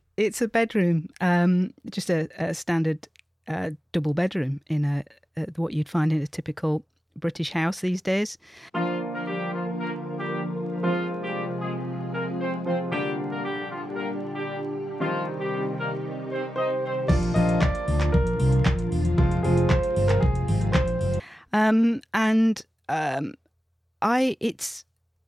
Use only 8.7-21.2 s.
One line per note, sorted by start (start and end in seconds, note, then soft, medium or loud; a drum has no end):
8.74 10.81 D3 medium
8.74 10.79 F3 medium
8.74 12.88 F3 medium
8.74 8.97 F3 medium
8.74 10.79 A#3 medium
8.74 10.81 A#3 medium
8.74 10.79 D4 medium
8.74 8.97 F4 loud
8.74 12.88 F4 medium
8.74 10.80 F4 medium
8.74 10.81 A#4 medium
9.14 9.25 A#3 medium
9.14 9.25 A#4 medium
9.27 9.49 G3 medium
9.27 9.49 G4 medium
9.53 9.64 F3 medium
9.53 9.64 F4 medium
9.79 9.91 A#3 medium
9.79 9.90 A#4 medium
10.19 10.41 G3 medium
10.19 10.41 G4 medium
10.83 12.90 C3 medium
10.83 12.62 F3 medium
10.83 11.06 F3 medium
10.83 12.62 G#3 medium
10.83 12.90 G#3 medium
10.83 12.62 C4 medium
10.83 11.06 F4 medium
10.83 12.63 F4 medium
10.83 12.90 G#4 medium
11.22 11.45 G3 medium
11.22 11.45 G4 medium
11.61 11.73 G#3 medium
11.61 11.72 G#4 medium
12.14 12.25 A#3 medium
12.14 12.25 A#4 medium
12.40 12.51 C4 medium
12.40 12.51 C5 medium
12.66 12.92 F3 soft
12.66 12.92 G#3 soft
12.66 12.92 C4 soft
12.66 12.78 C4 medium
12.66 12.92 F4 soft
12.66 12.77 C5 medium
12.91 14.99 A#2 medium
12.91 14.96 D3 medium
12.91 14.99 D3 medium
12.91 14.97 G3 medium
12.91 17.06 G3 medium
12.91 13.14 G3 medium
12.91 14.97 A#3 medium
12.91 14.97 D4 medium
12.91 14.99 D4 medium
12.91 13.14 G4 loud
12.91 17.06 G4 medium
13.31 13.43 A#3 medium
13.31 13.42 A#4 medium
13.44 13.67 G3 medium
13.44 13.66 G4 medium
13.70 13.82 F3 soft
13.70 13.81 F4 medium
13.96 14.08 A#3 medium
13.96 14.07 A#4 medium
14.35 14.58 G3 medium
14.35 14.58 G4 medium
15.00 17.07 C3 medium
15.00 17.05 D#3 medium
15.00 17.07 D#3 medium
15.00 15.23 F3 medium
15.00 17.05 G3 medium
15.00 17.05 C4 medium
15.00 17.07 D#4 medium
15.00 17.06 D#4 medium
15.00 15.23 F4 medium
15.40 15.62 G3 medium
15.40 15.62 G4 medium
15.79 15.91 A#3 medium
15.79 15.90 A#4 medium
16.32 16.43 C4 medium
16.32 16.42 C5 medium
16.56 16.69 D#4 medium
16.56 17.10 C5 medium
16.56 16.68 D#5 medium
16.84 16.95 C4 medium
16.84 16.95 C5 medium
17.08 17.30 A#1 loud
17.08 19.16 A#2 medium
17.08 19.16 D3 medium
17.08 17.28 F3 medium
17.08 21.20 F3 medium
17.08 17.28 A#3 medium
17.08 19.16 D4 medium
17.08 17.28 D4 medium
17.08 21.20 F4 medium
17.08 17.28 F4 medium
17.08 17.14 D5 loud
17.08 kick loud
17.08 crash loud
17.23 closed hi-hat medium
17.34 17.56 A#1 loud
17.34 18.11 F3 medium
17.34 18.11 A#3 medium
17.34 18.11 D4 medium
17.34 18.11 F4 medium
17.34 17.59 D#5 loud
17.34 open hi-hat medium
17.49 closed hi-hat medium
17.60 18.15 D5 loud
17.60 kick loud
17.60 clap loud
17.75 closed hi-hat medium
17.88 18.08 D2 medium
17.88 open hi-hat medium
18.01 clap medium
18.01 closed hi-hat medium
18.12 18.34 A#1 medium
18.12 18.87 A#4 medium
18.12 kick loud
18.27 closed hi-hat medium
18.40 18.60 C2 loud
18.40 open hi-hat medium
18.53 closed hi-hat medium
18.66 18.86 A#1 loud
18.66 kick loud
18.66 clap loud
18.79 closed hi-hat medium
18.92 19.13 E1 medium
18.92 open hi-hat medium
19.05 closed hi-hat medium
19.18 19.39 F1 loud
19.18 21.20 G#2 medium
19.18 21.20 C3 medium
19.18 19.37 F3 medium
19.18 19.37 G#3 medium
19.18 19.37 C4 medium
19.18 21.20 C4 medium
19.18 19.37 F4 loud
19.18 kick loud
19.31 closed hi-hat medium
19.43 19.65 F1 loud
19.43 20.20 F3 medium
19.43 20.20 G#3 medium
19.43 20.20 C4 medium
19.43 20.20 F4 medium
19.43 19.70 G#4 medium
19.43 open hi-hat medium
19.57 closed hi-hat medium
19.69 20.10 C5 medium
19.69 kick loud
19.69 clap loud
19.83 closed hi-hat medium
19.96 20.17 G1 medium
19.96 open hi-hat medium
20.08 20.21 A#4 medium
20.08 clap medium
20.08 closed hi-hat medium
20.21 20.43 F1 medium
20.21 20.75 G#4 medium
20.21 kick loud
20.35 closed hi-hat medium
20.48 20.69 G#1 medium
20.48 open hi-hat medium
20.61 closed hi-hat medium
20.72 20.95 A#1 loud
20.72 21.20 C5 loud
20.72 kick loud
20.72 clap loud
20.88 closed hi-hat medium
21.01 21.20 F#1 medium
21.01 open hi-hat medium
21.14 closed hi-hat medium